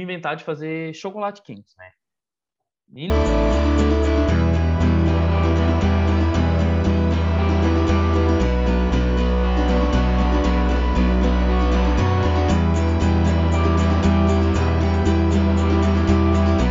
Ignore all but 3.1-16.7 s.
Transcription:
Already playing: D2 D3 A3 D4 E4 A4 D5 E5 D6
3.13 A3 D4 E4
3.25 A1 D4, shaker
3.50 D2 D3 A3 D4 E4, shaker
3.64 A3 D4 E4
3.78 D3 A3 D4 E4, shaker
3.90 A3 D4 E4
4.03 D3 A3 D4 E4, shaker
4.16 A3 D4 E4
4.28 E2 B2 E3 G3 B3 E4 G4 B4 E5 B5
4.54 B2 E3 G3 B3 E4
4.80 E2 B2 E3 G3 B3 E4
5.06 E3 G3 B3 E4
5.32 G4
5.43 E3 G3 B3 E4
5.56 E3 G3 B3 E4
5.68 E3 G3 B3 E4
5.81 E2 B2 E3 G3 B3 E4 G4
6.07 E3 G3 B3 E4
6.20 E3 G3 B3 E4
6.34 E2 B2 E3 G3 B3 E4
6.59 B2 E3 G3 B3 E4
6.84 E2 B2 E3 G3 B3 E4
7.11 E3 G3 B3 E4
7.38 G4
7.49 E3 G3 B3 E4
7.62 E3 G3 B3 E4
7.75 E3 G3 B3 E4
7.87 E2 B2 E3 G3 B3 E4 G4
8.13 E3 G3 B3 E4
8.28 E3 G3 B3 E4
8.40 B1 B2 F#3 B3 D4 F#4 D5
8.66 F#3 B3 D4 F#4
8.91 B1 B2 F#3 B3 D4 F#4
9.17 F#3 B3 D4 F#4
9.44 F#4
9.57 B3 D4 F#4
9.68 F#3 B3 D4 F#4
9.80 B3 D4 F#4
9.93 B1 B2 F#3 B3 D4 F#4
10.18 F#3 B3 D4 F#4
10.32 B3 D4 F#4
10.44 B1 B2 F#3 B3 D4 F#4
10.69 F#3 B3 D4 F#4
10.95 B1 B2 F#3 B3 D4 F#4
11.21 F#3 B3 D4 F#4
11.48 F#4
11.59 B3 D4 F#4
11.72 F#3 B3 D4 F#4
11.85 B3 D4 F#4
11.97 F#2 B2 F#3 B3 D4 F#4
12.23 E2 F#3 B3 D4 F#4
12.35 B3 D4 F#4
12.48 E2 B2 E3 G3 E4 G4 E5, shaker
12.74 B2 E3 G3 E4 G4, shaker
12.89 shaker
13.00 E2 B2 E3 G3 E4 G4, shaker
13.24 E3 G3 E4 G4, shaker
13.52 G4, shaker
13.64 E3 G3 E4 G4
13.77 E3 G3 E4 G4, shaker
13.90 E3 G3 E4 G4, shaker
14.03 E2 B2 E3 G3 E4 G4, shaker
14.27 E3 G3 E4 G4, shaker
14.41 E3 G3 E4 G4, shaker
14.54 E2 B2 E3 G3 E4 G4, shaker
14.80 B2 E3 G3 E4 G4
14.93 shaker
15.05 E2 B2 E3 G3 E4 G4, shaker
15.31 E3 G3 E4 G4, shaker
15.57 G4, shaker
15.70 E3 G3 E4 G4
15.82 E3 G3 E4 G4, shaker
15.95 E3 G3 E4 G4, shaker
16.07 E2 B2 E3 G3 E4 G4, shaker
16.33 E3 G3 E4 G4, shaker
16.46 E3 G3 E4 G4, shaker
16.58 B1 B2 F#3 B3 D4 F#4 B4 D5 B5, shaker

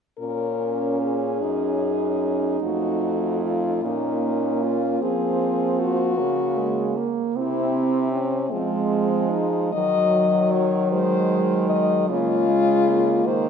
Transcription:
0.18 A#2 C#4 A#4
0.22 C#4
1.02 G#4
1.42 F#2 C#4 D#4
2.61 F2 A3 F#4
3.42 F4
3.82 A#2 A#3 C#4 D#4
4.64 F4
5.01 F3 C4 G#4
5.80 F#4
6.17 C#3 A#3
6.57 G#3
6.96 A#3
7.36 C3 C4 E4
8.12 C#4
8.50 F3 G#3 C4
9.30 D#4
9.72 D#3 F#3 D#5
10.51 C#5
10.91 G#3 C5
11.69 D#5
12.09 C#3 G#3 A#3 F4
12.49 G#3
12.88 A#3
13.26 D#3 C5

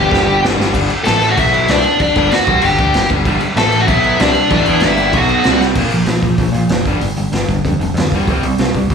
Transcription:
Already playing: G1 G2 D3 G3 G4 G5
0.11 G1 G2 D3 G3, kick, snare
0.26 G1 G2 D3 G3
0.43 G1 G2 D3 G3, snare
0.58 G1 G2 D3 G3, snare
0.73 G1 G2 D3 G3, kick, crash
0.90 muted picked electric bass stroke, muted overdriven electric guitar stroke, crash
1.04 A1 A2 E3 A3 A4 A5, snare, crash
1.22 crash
1.29 F#4 F#5
1.37 B1 B2 F#3 B3 E4 E5, kick, crash
1.54 crash
1.68 C2 C3 G3 C4 D4 D5, snare, crash
1.84 crash
2.00 D4 D5, kick, crash
2.15 G1 G2 D3 G3, kick, crash
2.31 F#4 F#5, muted overdriven electric guitar stroke, snare, crash
2.47 C2 C3 G3 C4, kick, crash
2.61 G1 G4 G5, crash
2.66 G2 D3
2.78 D2 D3 A3 D4, kick, crash
2.94 G1 G2 D3, snare, crash
3.10 G1 G2 D3 G3, kick, crash
3.25 G1 G2 D3 G3, kick, crash
3.40 muted distorted electric guitar stroke, muted overdriven electric guitar stroke, crash
3.56 A1 A2 E3 A3 A4 A5, snare, crash
3.72 crash
3.81 F#4 F#5
3.86 B1 B2 F#3 B3 E4 E5, kick, crash
4.04 crash
4.19 C2 C3 G3 C4 D4 D5, snare, crash
4.35 crash
4.50 A1 A2 E3 A3 D4 D5, kick, crash
4.66 E2 E3 B3 E4, crash
4.80 G1 G2 D3 G3, snare, crash
4.85 E4 E5
4.97 crash
5.13 B1 B2 F#3 B3, kick, crash
5.17 F#4 F#5
5.29 crash
5.44 C2 C3 G3 C4, snare, crash
5.61 snare
5.75 A#1 A#2 F3 A#3, kick, crash
5.91 A#1 A#2 F3, open hi-hat
6.06 A#1 A#2 F3, snare, open hi-hat
6.22 A#1 A#2 F3, kick, open hi-hat
6.38 A#1 A#2 F3, kick, open hi-hat
6.52 A#2 F3, open hi-hat
6.69 F1 A#2 F3, snare, open hi-hat
6.86 G1 G2 D3 G3, kick, open hi-hat
7.01 G1 G2 D3, open hi-hat
7.16 G1 G2 D3, open hi-hat
7.32 G1, snare, open hi-hat
7.36 G2 D3
7.48 G1 G2 D3, kick, open hi-hat
7.65 F2 G2 D3, kick, open hi-hat
7.79 F1 G2 D3, open hi-hat
7.94 F2 G2, snare, open hi-hat
7.99 D3
8.12 G2 D3 G3, kick, open hi-hat
8.27 C2 C3 G3 C4, kick, open hi-hat
8.43 C2 C3 G3, open hi-hat
8.58 C2 C3 G3, snare, open hi-hat
8.75 C2 C3 G3, kick, open hi-hat
8.90 C2 C3 G3, kick, open hi-hat

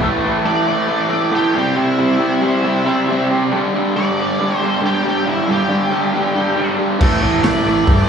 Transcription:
0.01 A2 E3 A3
0.24 A2 E3 A3
0.45 A2 E3 A3 D5
0.66 A2 E3 A3
0.87 A2 E3 A3
1.09 A2 E3 A3
1.32 A2 E3 A3 G4
1.54 C3 G3 C4 G4
1.75 C3 G3 C4 E4
1.98 C3 G3 C4 E4
2.19 C3 G3 C4
2.42 C3 G3 C4
2.64 C3 G3 C4
2.86 C3 G3 C4
3.09 C3 G3 C4
3.30 C3 G3 C4
3.52 G2 D3 G3
3.74 G2 D3 G3
3.96 G2 D3 G3 D5
4.19 G2 D3 G3
4.39 G2 D3 G3
4.57 G2 C5
4.62 D3 G3
4.82 G2 D3 G3 G4
5.04 G2 D3 G3
5.09 G4
5.26 G2 D3 G3 E4
5.47 G2 D3 G3 G4
5.69 G2 D3 G3
5.91 G2 D3 G3
6.13 G2 D3 G3
6.35 G2 D3 G3
6.56 G2 D3 G3
6.77 G2 D3 G3
6.99 A1 A2 E3 A3, kick, crash
7.21 A1 A2 E3 A3
7.43 A1 A2 E3 A3 D5, snare, open hi-hat
7.63 A1 A2 E3 A3
7.86 G2 A2 E3 A3, kick, open hi-hat

